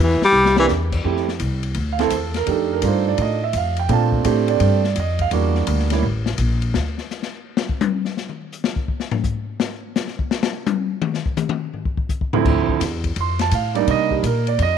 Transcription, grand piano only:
0.56 A#3 C4 D4 E4 G4
1.05 A3 C4 E4 G4
1.93 F5
2.00 A3 C4 E4 A4
2.05 C5
2.16 A4
2.37 A#4
2.47 A3 D4 D#4 G4
2.52 A4
2.73 A#4
2.83 A3 D4 D#4 F4
2.88 C5
3.08 D5
3.22 D#5
3.44 E5
3.57 F5
3.79 G5
3.89 A3 C4 D4 F4
3.93 A5
4.25 A3 C4 D4 G4
4.50 D5
5.00 D#5
5.21 F5
5.32 G3 A#3 D4 F#4
5.91 G3 A#3 C#4 E4
12.33 D2 F3 A3 C4 E4
13.21 C6
13.41 A5
13.55 F5
13.75 G3 A#3 D4 D#4 D5
13.91 D#5
14.11 G4
14.26 A#4
14.48 D5
14.62 D#5

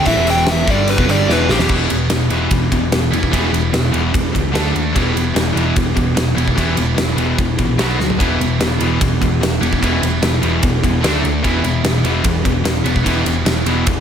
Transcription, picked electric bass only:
0.06 A1
0.17 E1
0.67 G1
0.98 E1
1.09 G1
1.28 E1
1.49 A#1
1.59 E1
1.69 E1
1.91 E1
2.11 E1
2.30 E1
2.51 E1
2.72 E1
2.91 E1
3.12 E1
3.33 E1
3.52 E1
3.73 E1
3.94 E1
4.15 E1
4.35 C#2
4.55 D2
4.75 D#2
4.95 E1
5.15 E1
5.35 E1
5.55 E1
5.76 E1
5.97 E1
6.16 E1
6.36 E1
6.58 E1
6.78 E1
6.97 E1
7.17 E1
7.38 E1
7.58 A#1
7.78 B1
7.99 D2
8.20 E1
8.39 E1
8.60 E1
8.81 E1
9.01 E1
9.21 E1
9.41 E1
9.61 E1
9.82 E1
10.02 E1
10.22 E1
10.43 E1
10.62 E1
10.84 E1
11.04 D2
11.24 D2
11.44 E1
11.64 E1
11.84 E1
12.04 E1
12.24 E1
12.45 E1
12.64 E1
12.85 E1
13.06 E1
13.25 E1
13.46 E1
13.66 E1
13.87 E1

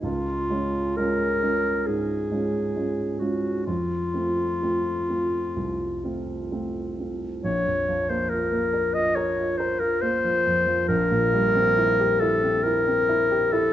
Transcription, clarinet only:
0.02 F4
0.97 A#4
1.87 G#4
3.20 F#4
3.66 F4
7.44 C#5
8.09 C5
8.30 A#4
8.94 D#5
9.16 C#5
9.58 C5
9.80 A#4
10.02 C5
10.88 A#4
12.20 A4
12.64 A#4
13.52 A4

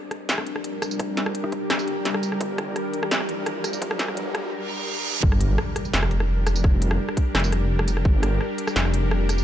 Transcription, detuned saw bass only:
0.29 F1
1.70 F1
2.41 G1
3.11 F1
4.17 G1
5.23 G1
5.94 F1
7.34 F1
8.05 G1
8.76 F1

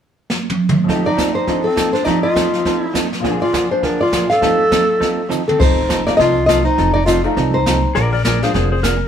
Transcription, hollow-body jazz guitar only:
0.88 F3 C4 D#4 A4
1.17 F3 C4 D#4 A4
1.47 F3 C4 D#4 A4
1.76 F3 C4 D#4 A4
2.06 F3 C4 D#4 A4
2.35 F3 C4 D#4 A4
2.65 F3 C4 D#4 A4
2.94 F3 C4 D#4 A4
3.23 A#2 D3 F3 A#3 D4 G#4
3.53 A#2 D3 F3 A#3 D4 G#4
3.83 A#2 D3 F3 A#3 D4 G#4
4.12 A#2 D3 F3 A#3 D4 G#4
4.42 F3 C4 D#4 A4
4.71 F3 C4 D#4 A4
5.00 F3 C4 D#4 A4
5.29 F3 C4 D#4 A4
5.59 F3 C4 D#4 A4
5.89 F3 C4 D#4 A4
6.18 F3 C4 D#4 A4
6.48 F3 C4 D#4 A4
6.78 F3 C4 D#4 A4
7.08 F3 C4 D#4 A4
7.37 F3 C4 D#4 A4
7.66 F3 C4 D#4 A4
7.95 D3 F3 A#3 D4 G#4
8.26 D3 F3 A#3 D4 G#4
8.54 D3 F3 A#3 D4 G#4
8.83 D3 F3 A#3 D4 G#4

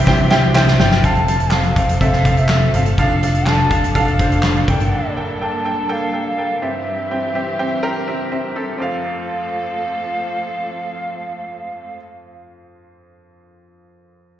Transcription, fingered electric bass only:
0.07 C2
0.79 G1
1.04 F1
1.76 F1
2.01 F1
2.73 G1
2.98 F1
3.71 F1
3.95 F1
4.68 G1

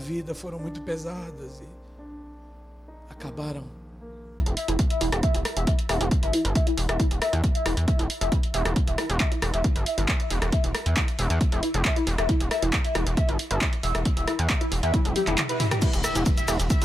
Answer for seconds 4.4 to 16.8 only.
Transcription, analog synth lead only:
4.57 E5
4.68 E4
4.90 E5
5.01 E4
5.23 E5
5.34 E4
5.57 E5
5.67 E4
5.89 E5
6.01 E4
6.23 E5
6.33 E4
6.55 E5
6.67 E4
6.89 E5
7.00 E4
7.22 E5
7.33 E4
7.55 E5
7.66 E4
7.88 E5
7.99 E4
8.21 E5
8.32 E4
8.54 E5
8.66 E4
8.87 E5
8.98 E4
9.20 E5
9.32 E4
9.54 E5
9.64 E4
9.86 E5
9.98 E4
10.20 E5
10.30 E4
10.52 E5
10.64 E4
10.86 E5
10.97 E4
11.19 E5
11.30 E4
11.52 E5
11.63 E4
11.85 E5
11.96 E4
12.18 E5
12.29 E4
12.51 E5
12.62 E4
12.85 E5
12.95 E4
13.17 E5
13.29 E4
13.51 E5
13.61 E4
13.83 E5
13.95 E4
14.17 E5
14.28 E4
14.50 E5
14.61 E4
14.83 E5
14.94 E4
15.16 G4
15.27 E4
15.49 B4
15.60 E4
15.71 G4
15.82 E4
16.04 E5
16.15 E4
16.37 E5
16.48 E4
16.70 E5

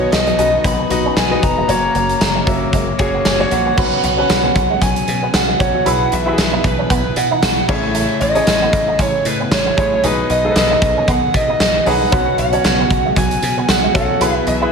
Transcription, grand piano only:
Already playing: B2 B3 D#4 F#4 D#5
0.38 B3 D#4 F#4 D#5
0.90 B3 D#4 F#4 D#5
1.30 B3 D#4 F#4 D#5
1.68 A#3 C#4 F#4 C#5
2.46 A#3 C#4 F#4 E5
2.99 A#3 C#4 F#4 G#4
3.39 A#3 C#4 F#4 C#5
3.77 B2 C#4 F#4 B4
4.17 C#4 F#4 B4
5.59 C#4 F#4 C#5
5.85 B2 E4 G#4 B4
6.26 E4 F#4 B4
6.33 G#4
7.68 A2 A3 C#4 E4 G#4 C#5
8.35 A3 C#4 E4 G#4 C#5
9.77 A3 C#4 E4 G#4 C#5
10.03 B2 D#4 G#4 B4
10.44 D#4 G#4 A4
10.51 B4
11.86 D#4 G#4 B4
12.12 B2 C#4 F#4 B4
12.52 C#4 F#4 C#5
13.94 C#4 F#4 A4
14.20 B2 E4 G#4 B4
14.61 E4 G#4 B4

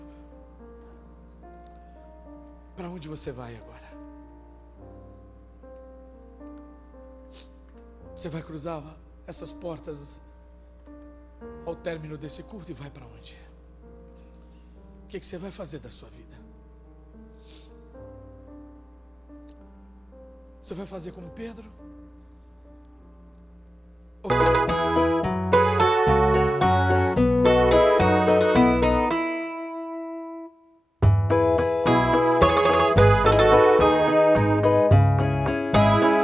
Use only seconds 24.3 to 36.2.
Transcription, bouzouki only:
24.31 B4
24.40 B4
24.46 B4
24.54 B4
24.69 G#4
25.53 B4
25.80 A4
26.61 F#4
27.45 A4
27.71 G#4
28.00 F#4
28.41 F#4
28.55 E4
28.83 D#4
29.11 E4
31.87 G#4
32.42 C#5
32.49 C#5
32.57 C#5
32.65 C#5
32.73 C#5
32.79 C#5
32.98 B4
33.26 A4
33.32 G#4
33.39 A4
33.81 G#4
35.74 G#4

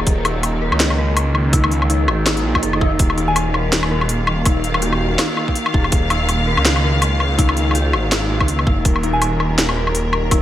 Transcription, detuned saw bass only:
0.07 D#1
0.36 D#1
0.72 C#2
2.08 G#1
2.45 A#1
2.63 F1
3.00 D#1
3.73 D#1
4.46 D#1
5.74 D#1
5.92 D#1
6.21 D#1
6.58 C#2
7.94 G#1
8.41 C#2
8.67 F#1
8.77 D#1
8.85 D#1
9.58 D#1
10.31 D#1

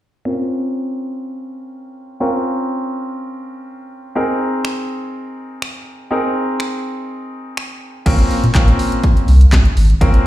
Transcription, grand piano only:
0.25 C4 C#4 F4 A#4
2.20 C4 C#4 F4 A#4
4.15 C4 D#4 G#4 A#4
6.11 C4 D#4 G#4 A#4
8.06 A#3 C4 C#4 F4 A#4
8.55 A#3 C4 C#4 F4 A#4
10.01 A#3 C4 C#4 F4 A#4

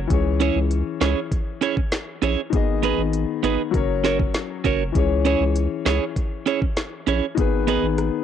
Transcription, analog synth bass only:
0.10 C#2
0.56 C#2
1.01 C#2
2.22 A#1
2.53 G#1
2.98 G#1
3.43 G#1
3.74 F#1
4.65 F#1
4.95 C#2
5.40 C#2
5.86 C#2
7.07 A#1
7.38 G#1
7.83 G#1

